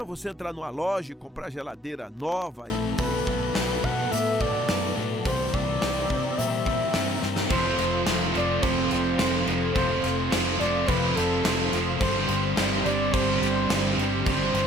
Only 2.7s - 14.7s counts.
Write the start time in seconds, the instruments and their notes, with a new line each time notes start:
Already playing: distorted electric guitar A2, twelve-string acoustic guitar E3, analog synth pad C4 E5 A5 E6, soft synth lead A4
2.70 fingered electric bass A#1, distorted electric guitar E3 A3, twelve-string acoustic guitar C4, clean electric guitar C4 E4 A4
2.97 fingered electric bass B1, clean electric guitar B2 F#3 A3 D4 A4, distorted electric guitar B2 F#3, twelve-string acoustic guitar A3, soft synth lead B4, analog synth pad F#5 A5 D6, kick, open hi-hat
3.01 distorted electric guitar B3, analog synth pad B4
3.25 fingered electric bass B1, distorted electric guitar F#3 B3, twelve-string acoustic guitar A3, kick
3.54 fingered electric bass B1, distorted electric guitar B2 F#3 B3, clean electric guitar F#3 A3 D4 A4, twelve-string acoustic guitar D4, snare, open hi-hat
3.82 fingered electric bass B2, distorted electric guitar F#3 B3, twelve-string acoustic guitar A3, clean electric guitar A3 D4 A4, soft synth lead F#5, kick
4.10 fingered electric bass A2, distorted electric guitar B2 F#3 B3, twelve-string acoustic guitar A3, soft synth lead E5, open hi-hat
4.39 distorted electric guitar F#3 B3, clean electric guitar A3 D4 A4, twelve-string acoustic guitar D4, soft synth lead D5, kick
4.68 fingered electric bass F#2, distorted electric guitar B2 F#3 B3, twelve-string acoustic guitar A3, snare, open hi-hat
4.96 fingered electric bass A2, distorted electric guitar F#3 B3, twelve-string acoustic guitar D4, clean electric guitar D4 A4
5.00 clean electric guitar A3
5.24 fingered electric bass C2, distorted electric guitar C3 G3 C4, clean electric guitar C3 G3 A#3 E4 G4, twelve-string acoustic guitar E3, analog synth pad C5 G5 A#5 E6, soft synth lead C5, kick, open hi-hat
5.53 fingered electric bass C2, distorted electric guitar G3 C4, twelve-string acoustic guitar A#3, soft synth lead D5, kick
5.81 fingered electric bass C2, distorted electric guitar C3 G3 C4, clean electric guitar G3 A#3 G4, twelve-string acoustic guitar C4, snare, open hi-hat
6.09 fingered electric bass C3, twelve-string acoustic guitar E3, distorted electric guitar G3 C4, clean electric guitar A#3 E4 G4, kick
6.37 fingered electric bass A#2, distorted electric guitar C3 G3 C4, twelve-string acoustic guitar A#3, soft synth lead E5, open hi-hat
6.65 distorted electric guitar G3 C4, twelve-string acoustic guitar C4, clean electric guitar G4, kick
6.92 fingered electric bass G2, distorted electric guitar C3 G3 C4, twelve-string acoustic guitar A#3, snare, open hi-hat
7.20 fingered electric bass G2, distorted electric guitar G3 C4, twelve-string acoustic guitar C4, clean electric guitar E4 G4, snare
7.25 clean electric guitar A#3
7.36 snare
7.49 fingered electric bass F1, distorted electric guitar F2 C3 F3, twelve-string acoustic guitar F3, clean electric guitar F3 C4 A4, analog synth pad A4 C5 F5 C6, soft synth lead C5, kick, crash
7.77 fingered electric bass F1, twelve-string acoustic guitar F3, crash
8.05 fingered electric bass F1, distorted electric guitar F2 C3 F3, twelve-string acoustic guitar F3, snare, crash
8.33 fingered electric bass F1, distorted electric guitar F2 C3 F3, twelve-string acoustic guitar C4, soft synth lead D5, crash
8.61 fingered electric bass F1, distorted electric guitar F2 C3 F3, twelve-string acoustic guitar F3, soft synth lead C5, kick, crash
8.90 fingered electric bass F1, distorted electric guitar C3 F3, twelve-string acoustic guitar C4, soft synth lead C5, crash
9.18 fingered electric bass F1, distorted electric guitar F2 C3 F3, twelve-string acoustic guitar A3, snare, crash
9.45 fingered electric bass F1, distorted electric guitar F2 C3 F3, twelve-string acoustic guitar F3, crash
9.73 fingered electric bass F1, distorted electric guitar F2 C3 F3, twelve-string acoustic guitar F3, soft synth lead C5, kick, crash
10.02 fingered electric bass F1, twelve-string acoustic guitar F3, crash
10.30 fingered electric bass F1, distorted electric guitar F2 C3, twelve-string acoustic guitar F3, snare, crash
10.35 distorted electric guitar F3
10.58 fingered electric bass F1, distorted electric guitar F2 C3 F3, twelve-string acoustic guitar C4, soft synth lead D5, crash
10.63 distorted electric guitar C3
10.86 fingered electric bass F1, distorted electric guitar F2 C3 F3, twelve-string acoustic guitar F3, soft synth lead B4, kick, crash
11.15 fingered electric bass F1, distorted electric guitar C3 F3, twelve-string acoustic guitar C4, soft synth lead A4, crash
11.43 fingered electric bass F1, distorted electric guitar F2 C3 F3, twelve-string acoustic guitar A3, snare, crash
11.72 fingered electric bass F1, distorted electric guitar F2 C3 F3, twelve-string acoustic guitar F3, crash
11.99 fingered electric bass G1, distorted electric guitar G2 D3 G3, clean electric guitar G2 D3 G3 C4, twelve-string acoustic guitar G3, soft synth lead C5, analog synth pad D5, kick, crash
12.03 clean electric guitar D4 G4, analog synth pad G4
12.27 fingered electric bass G1, twelve-string acoustic guitar G3, crash
12.56 fingered electric bass G1, distorted electric guitar G2 D3 G3, twelve-string acoustic guitar G3, snare, crash
12.84 fingered electric bass G1, distorted electric guitar G2 G3, twelve-string acoustic guitar D4, soft synth lead D5, crash
12.88 distorted electric guitar D3
13.11 fingered electric bass G1, distorted electric guitar G2 D3 G3, twelve-string acoustic guitar G3, soft synth lead C5, kick, crash
13.39 fingered electric bass G1, distorted electric guitar G3, twelve-string acoustic guitar D4, soft synth lead C5, crash
13.45 distorted electric guitar D3
13.68 fingered electric bass G1, distorted electric guitar G2 D3 G3, twelve-string acoustic guitar C4, snare, crash
13.96 fingered electric bass G1, distorted electric guitar G2 D3 G3, twelve-string acoustic guitar G3, crash
14.25 fingered electric bass G1, distorted electric guitar G2 D3 G3, twelve-string acoustic guitar G3, soft synth lead C5, analog synth pad E5, kick, crash
14.54 fingered electric bass G1, twelve-string acoustic guitar G3, crash